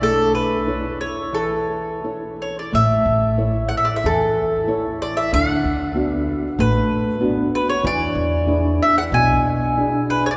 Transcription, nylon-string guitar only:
X:1
M:4/4
L:1/8
Q:1/4=93
K:A
V:1 name="Nylon-string guitar"
A,2 [EAc]2 E,2 [EAc]2 | A,2 [EAc]2 E,2 [EAc]2 | D,2 [B,DF]2 A,2 [B,DF]2 | E,2 [DEG]2 B,,2 [DEG]2 |]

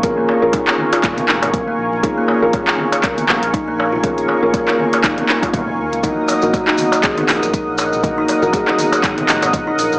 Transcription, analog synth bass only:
X:1
M:4/4
L:1/16
Q:"Swing 16ths" 1/4=120
K:Bbm
V:1 name="Analog synth bass" clef=bass
B,,,2 z B,,, z4 A,,, z F,,, A,,, z2 B,,, B,,, | z3 B,,, z4 D,, z B,,, B,,, z B,,,3- | B,,,2 z B,,, z4 A,,, z4 F,,, E,, D,, | z3 B,,, z4 D,, z B,,, B,,, z B,,,3- |
B,,,2 z B,,, z4 A,,, z F,,, A,,, z2 B,,, B,,, |]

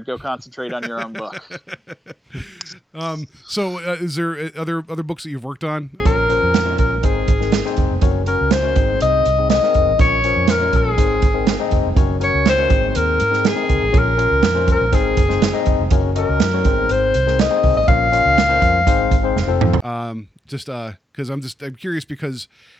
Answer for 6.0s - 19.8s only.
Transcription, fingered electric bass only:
X:1
M:4/4
L:1/16
Q:1/4=122
K:Abmix
V:1 name="Fingered electric bass" clef=bass
B,,,3 F,,3 B,,,2 A,,,2 A,,,3 z F,,, F,,, | G,,,3 D,,3 A,,,2 C,,2 C,,3 z F,,, =A,,, | B,,,3 F,,3 B,,,2 A,,,2 A,,,3 z F,,, F,,, | G,,,3 D,,3 A,,,2 E,,2 A,,3 z D,, =A,,, |
B,,,3 D,, F,,3 B,,, A,,,2 G,,,3 z G,,, F,,, | G,,,3 D,, G,,2 A,,,2 A,,,2 C,,3 z C,, =A,,, | B,,,3 D,,3 F,,2 A,,,2 A,,,2 F,,, F,,, F,,2 |]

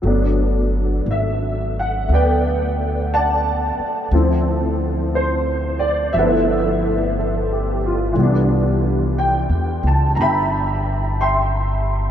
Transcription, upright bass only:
X:1
M:4/4
L:1/8
Q:"Swing" 1/4=60
K:G
V:1 name="Upright bass" clef=bass
G,,,2 _A,,,2 D,,3 z | D,,4 G,,,4 | C,,2- (3C,, E,, ^C,, G,,,4 |]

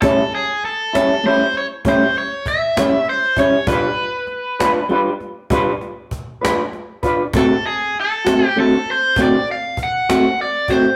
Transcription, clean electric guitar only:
X:1
M:12/8
L:1/8
Q:3/8=66
K:Ador
V:1 name="Clean electric guitar"
[A,,G,^CE] z2 [G,CE] [A,,G,CE] z [A,,G,CE] z2 [G,CE] z [G,CE] | [G,D=FB] z2 [DFB] [G,DFB] z [G,DFB] z2 [DFB] z [DFB] | [D,A,CF] z2 [A,CF] [D,A,CF] z [D,A,CF] z2 [A,CF] z [A,CF] |]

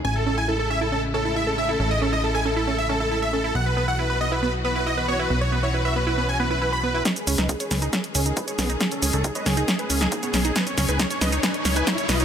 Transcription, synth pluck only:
X:1
M:4/4
L:1/16
Q:1/4=137
K:C#m
V:1 name="Synth pluck"
C z C E E A C E C z C E E A C E | C z C E E A C E C z C E E A C E | B, z B, E E B B, E B, z B, E E B B, E | B, z B, E E B B, E B, z B, E E B B, E |
C z C D D c C D C z C D D c C D | C z C D D c C D C z C D D c C D | C z C D D c C D C z C D D c C D |]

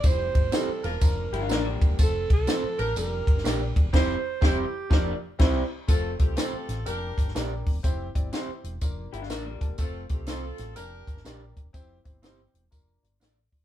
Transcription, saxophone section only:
X:1
M:4/4
L:1/16
Q:"Swing" 1/4=123
K:F
V:1 name="Saxophone section"
[EGc] z4 z [DFB]3 z6 z | [CFA] z4 z [DGB]3 z6 z | [EGc]2 z2 [EGc]2 z8 z2 | [CFA]2 [CEG]2 [CFA]4 [DGB]4 z4 |
z16 | [CFA]2 [CEG]2 [CFA]4 [DGB]4 z4 | z16 |]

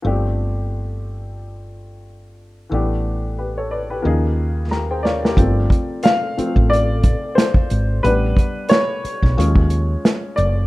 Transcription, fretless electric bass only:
X:1
M:4/4
L:1/16
Q:"Swing 16ths" 1/4=90
K:Aphr
V:1 name="Fretless electric bass" clef=bass
G,,,16 | A,,,8 _E,,8 | G,,,2 z4 z A,,,4 z3 _A,,,2 | A,,,2 z4 z =B,,, _E,,4 z2 ^F,,,2 |]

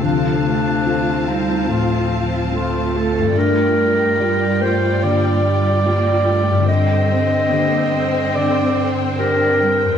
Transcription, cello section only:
X:1
M:4/4
L:1/8
Q:1/4=72
K:Gm
V:1 name="Cello section"
F, A, A, G, F,2 A,2- | A,2 G, A, B, G, B, A, | G, C B, C3 D G, |]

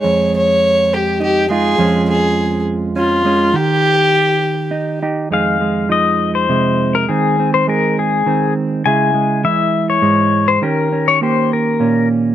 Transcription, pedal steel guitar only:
X:1
M:3/4
L:1/16
Q:1/4=102
K:Fm
V:1 name="Pedal steel guitar"
z12 | z12 | z12 | f4 e3 c4 B |
A3 c B2 A4 z2 | a4 _f3 d4 c | B3 d c2 B4 z2 |]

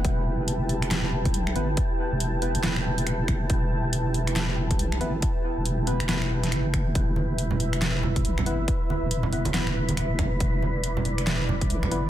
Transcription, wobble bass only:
X:1
M:4/4
L:1/16
Q:"Swing 16ths" 1/4=139
K:Em
V:1 name="Wobble bass" clef=bass
E,,,12 B,,,2 G,,,2 | z3 E,,,4 E,,,8- E,,, | E,,,12 B,,,2 G,,,2 | z3 E,,,4 E,,,4- E,,, F,,,4 |
E,,,12 B,,,2 G,,,2 | z3 E,,,4 E,,,8- E,,, | E,,,12 B,,,2 G,,,2 |]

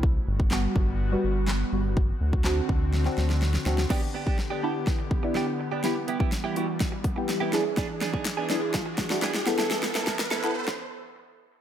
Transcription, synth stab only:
X:1
M:4/4
L:1/16
Q:1/4=124
K:G
V:1 name="Synth stab"
z4 [G,B,F]3 z2 [G,B,F]3 z2 [G,B,F]2 | z4 [CDF]3 z2 [CDF]3 z2 [CDF]2 | [B,DG]4 z2 [B,DE]3 z2 [B,DE]3 z2 | [B,EG]4 z2 [B,EF]3 z2 [B,EG]3 [DE^G]2- |
[DE^G]4 z2 [DEG]3 z2 [DEF]3 [B,EA]2- | [B,EA]4 z2 [B,EA]2 z8 |]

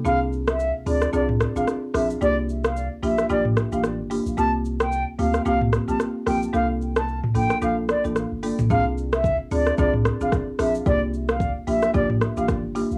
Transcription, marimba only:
X:1
M:4/4
L:1/16
Q:"Swing 16ths" 1/4=111
K:F
V:1 name="Marimba"
[CDF_A]4 z2 [CDFA] z [CDFA] z2 [CDFA] z2 [CDFA] z | [B,DFG]4 z2 [B,DFG] z [B,DFG] z2 [B,DFG] z2 [B,DFG] z | [B,CFG]4 z2 [B,CFG] z [B,CFG] z2 [B,CFG] z2 [B,CFG] z | [B,DFA]4 z2 [B,DFA] z [B,DFA] z2 [B,DFA] z2 [B,DFA] z |
[CDF_A]4 z2 [CDFA] z [CDFA] z2 [CDFA] z2 [CDFA] z | [B,DFG]4 z2 [B,DFG] z [B,DFG] z2 [B,DFG] z2 [B,DFG] z |]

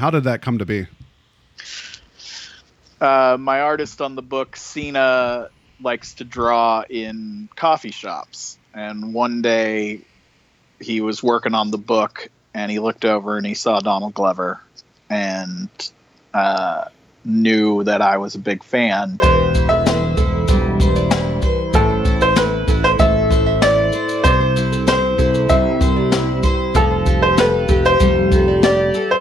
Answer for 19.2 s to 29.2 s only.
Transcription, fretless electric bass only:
X:1
M:4/4
L:1/8
Q:1/4=96
K:C
V:1 name="Fretless electric bass" clef=bass
E,,,3 E,,, E,,,3 z | A,,,3 A,,, A,,,3 z | C,,3 C,, C,,3 z | F,,,3 F,,, F,,,3 z |]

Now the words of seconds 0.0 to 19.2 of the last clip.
How did that come to be? uh, my artist on the book, Sina, likes to draw in coffee shops. And one day he was working on the book and he looked over and he saw Donald Glover and uh, knew that I was a big fan.